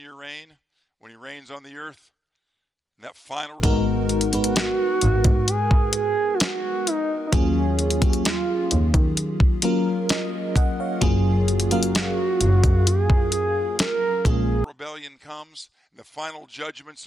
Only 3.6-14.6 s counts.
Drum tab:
HH |x---xxxxx---x-x-x---x---x---x---|x---xxxxx---x-x-x---x---x---x---|x---xxxxx---x-x-x---x---x---x---|
SD |--------o---------------o-------|--------o---------------o-------|--------o---------------o-------|
BD |o-------------o---o-------------|o-----o-------o---o---------o---|o-------------o---o---------o---|